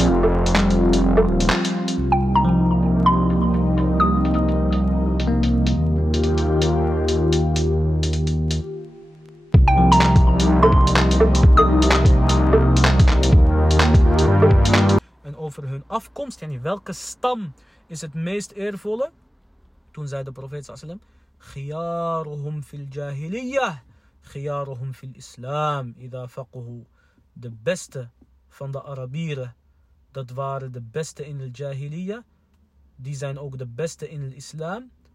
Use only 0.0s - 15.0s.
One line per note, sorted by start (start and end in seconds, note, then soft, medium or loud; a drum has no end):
0.00 0.32 F3 medium
0.00 1.94 C4 medium
0.00 1.94 F4 medium
0.09 1.26 F1 medium
0.23 low woodblock soft
0.46 closed hi-hat medium
0.55 2.17 G3 medium
0.55 clap loud
0.55 closed hi-hat soft
0.70 closed hi-hat soft
0.93 closed hi-hat medium
1.17 low woodblock medium
1.28 1.50 D#1 medium
1.40 closed hi-hat medium
1.50 clap loud
1.65 closed hi-hat soft
1.88 closed hi-hat medium
1.97 5.74 C2 medium
1.97 5.72 C3 medium
1.97 5.72 G3 medium
1.97 8.55 A#3 medium
1.97 5.72 D#4 medium
2.12 2.33 G5 medium
2.35 2.60 A#5 medium
2.35 closed hi-hat soft
2.44 4.10 F3 medium
2.44 closed hi-hat soft
2.59 closed hi-hat soft
2.83 closed hi-hat soft
3.06 3.31 C6 medium
3.30 closed hi-hat soft
3.54 closed hi-hat soft
3.78 closed hi-hat medium
4.00 4.48 D#6 medium
4.25 closed hi-hat soft
4.34 closed hi-hat soft
4.49 closed hi-hat soft
4.73 closed hi-hat soft
5.20 closed hi-hat medium
5.27 5.95 A#3 medium
5.43 closed hi-hat soft
5.66 closed hi-hat medium
5.76 8.60 D#2 medium
5.76 8.57 D#3 medium
5.76 8.57 F4 medium
5.76 8.57 G4 medium
6.14 closed hi-hat soft
6.24 closed hi-hat soft
6.38 closed hi-hat soft
6.62 closed hi-hat medium
7.08 closed hi-hat medium
7.32 closed hi-hat soft
7.56 closed hi-hat medium
8.03 closed hi-hat soft
8.13 closed hi-hat soft
8.27 closed hi-hat soft
8.51 closed hi-hat soft
9.52 11.42 C2 loud
9.52 13.28 C3 medium
9.52 13.28 G3 medium
9.52 14.99 A#3 medium
9.52 13.28 D#4 medium
9.52 kick loud
9.68 9.89 G5 medium
9.78 11.43 F3 medium
9.92 10.16 A#5 medium
9.92 closed hi-hat medium
10.01 clap loud
10.01 closed hi-hat soft
10.16 kick loud
10.16 closed hi-hat soft
10.40 closed hi-hat medium
10.63 10.87 C6 medium
10.63 low woodblock medium
10.72 kick medium
10.87 closed hi-hat medium
10.96 clap loud
11.11 closed hi-hat soft
11.20 low woodblock medium
11.35 closed hi-hat medium
11.43 13.31 C2 loud
11.43 kick loud
11.57 12.05 D#6 medium
11.57 low woodblock soft
11.82 closed hi-hat medium
11.92 clap loud
11.92 closed hi-hat soft
12.05 kick loud
12.05 closed hi-hat soft
12.29 closed hi-hat medium
12.53 low woodblock medium
12.77 closed hi-hat medium
12.85 clap loud
12.99 kick loud
12.99 closed hi-hat soft
13.09 clap medium
13.23 closed hi-hat medium
13.32 14.26 D#2 loud
13.32 14.99 D#3 medium
13.32 14.99 F4 medium
13.32 14.99 G4 medium
13.32 kick loud
13.71 closed hi-hat medium
13.80 clap loud
13.80 closed hi-hat soft
13.94 kick loud
13.94 closed hi-hat soft
14.19 closed hi-hat medium
14.28 14.99 G2 medium
14.42 low woodblock medium
14.51 kick medium
14.65 closed hi-hat medium
14.75 clap loud
14.89 closed hi-hat soft